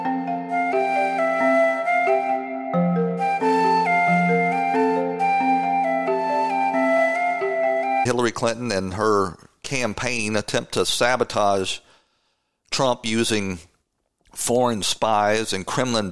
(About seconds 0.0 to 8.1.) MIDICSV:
0, 0, Header, 1, 3, 480
1, 0, Start_track
1, 0, Tempo, 445467
1, 67, Time_signature, 12, 3, 24, 8
1, 8677, End_track
2, 0, Start_track
2, 0, Title_t, "Flute"
2, 0, Program_c, 0, 73
2, 539, Note_on_c, 0, 77, 91
2, 779, Note_on_c, 0, 79, 106
2, 795, Note_off_c, 0, 77, 0
2, 1277, Note_on_c, 0, 76, 103
2, 1293, Note_off_c, 0, 79, 0
2, 1992, Note_off_c, 0, 76, 0
2, 1998, Note_on_c, 0, 77, 92
2, 2247, Note_on_c, 0, 79, 80
2, 2263, Note_off_c, 0, 77, 0
2, 2477, Note_off_c, 0, 79, 0
2, 3435, Note_on_c, 0, 79, 90
2, 3654, Note_off_c, 0, 79, 0
2, 3675, Note_on_c, 0, 81, 106
2, 4159, Note_on_c, 0, 77, 100
2, 4176, Note_off_c, 0, 81, 0
2, 4873, Note_on_c, 0, 79, 88
2, 4889, Note_off_c, 0, 77, 0
2, 5121, Note_on_c, 0, 81, 84
2, 5137, Note_off_c, 0, 79, 0
2, 5353, Note_off_c, 0, 81, 0
2, 5598, Note_on_c, 0, 79, 89
2, 6294, Note_on_c, 0, 76, 79
2, 6310, Note_off_c, 0, 79, 0
2, 6541, Note_on_c, 0, 81, 92
2, 6557, Note_off_c, 0, 76, 0
2, 7004, Note_on_c, 0, 79, 85
2, 7021, Note_off_c, 0, 81, 0
2, 7242, Note_off_c, 0, 79, 0
2, 7249, Note_on_c, 0, 76, 92
2, 7709, Note_on_c, 0, 77, 82
2, 7726, Note_off_c, 0, 76, 0
2, 7968, Note_on_c, 0, 76, 83
2, 7984, Note_off_c, 0, 77, 0
2, 8439, Note_on_c, 0, 79, 84
2, 8455, Note_off_c, 0, 76, 0
2, 8677, Note_off_c, 0, 79, 0
2, 8677, End_track
3, 0, Start_track
3, 0, Title_t, "Balafon"
3, 0, Program_c, 1, 12
3, 0, Note_on_c, 1, 72, 63
3, 54, Note_on_c, 1, 79, 72
3, 55, Note_on_c, 1, 60, 85
3, 296, Note_on_c, 1, 77, 67
3, 298, Note_off_c, 1, 72, 0
3, 541, Note_off_c, 1, 60, 0
3, 780, Note_off_c, 1, 79, 0
3, 785, Note_on_c, 1, 67, 86
3, 786, Note_on_c, 1, 76, 71
3, 1021, Note_off_c, 1, 77, 0
3, 1034, Note_on_c, 1, 74, 65
3, 1266, Note_off_c, 1, 67, 0
3, 1506, Note_off_c, 1, 76, 0
3, 1514, Note_on_c, 1, 60, 86
3, 1750, Note_off_c, 1, 74, 0
3, 1990, Note_off_c, 1, 60, 0
3, 2228, Note_on_c, 1, 76, 70
3, 2229, Note_on_c, 1, 67, 85
3, 2468, Note_on_c, 1, 79, 66
3, 2708, Note_off_c, 1, 67, 0
3, 2947, Note_off_c, 1, 76, 0
3, 2948, Note_on_c, 1, 53, 89
3, 2950, Note_on_c, 1, 72, 74
3, 3187, Note_off_c, 1, 79, 0
3, 3188, Note_on_c, 1, 70, 65
3, 3427, Note_off_c, 1, 53, 0
3, 3668, Note_off_c, 1, 72, 0
3, 3675, Note_on_c, 1, 69, 73
3, 3676, Note_on_c, 1, 60, 86
3, 3907, Note_off_c, 1, 70, 0
3, 3921, Note_on_c, 1, 67, 64
3, 4151, Note_off_c, 1, 60, 0
3, 4390, Note_off_c, 1, 69, 0
3, 4394, Note_on_c, 1, 53, 80
3, 4621, Note_on_c, 1, 70, 69
3, 4633, Note_off_c, 1, 67, 0
3, 4870, Note_off_c, 1, 53, 0
3, 5105, Note_on_c, 1, 60, 82
3, 5109, Note_on_c, 1, 69, 73
3, 5343, Note_off_c, 1, 70, 0
3, 5345, Note_on_c, 1, 72, 65
3, 5585, Note_off_c, 1, 60, 0
3, 5825, Note_on_c, 1, 60, 86
3, 5825, Note_on_c, 1, 79, 72
3, 5827, Note_off_c, 1, 69, 0
3, 6065, Note_off_c, 1, 72, 0
3, 6068, Note_on_c, 1, 77, 66
3, 6305, Note_off_c, 1, 60, 0
3, 6544, Note_on_c, 1, 76, 70
3, 6545, Note_off_c, 1, 79, 0
3, 6546, Note_on_c, 1, 67, 85
3, 6783, Note_on_c, 1, 74, 64
3, 6786, Note_off_c, 1, 77, 0
3, 7025, Note_off_c, 1, 67, 0
3, 7259, Note_on_c, 1, 60, 77
3, 7264, Note_off_c, 1, 76, 0
3, 7504, Note_off_c, 1, 74, 0
3, 7504, Note_on_c, 1, 77, 69
3, 7742, Note_off_c, 1, 60, 0
3, 7987, Note_on_c, 1, 67, 80
3, 7987, Note_on_c, 1, 76, 74
3, 8224, Note_off_c, 1, 77, 0
3, 8224, Note_on_c, 1, 79, 60
3, 8465, Note_off_c, 1, 67, 0
3, 8677, Note_off_c, 1, 76, 0
3, 8677, Note_off_c, 1, 79, 0
3, 8677, End_track
0, 0, End_of_file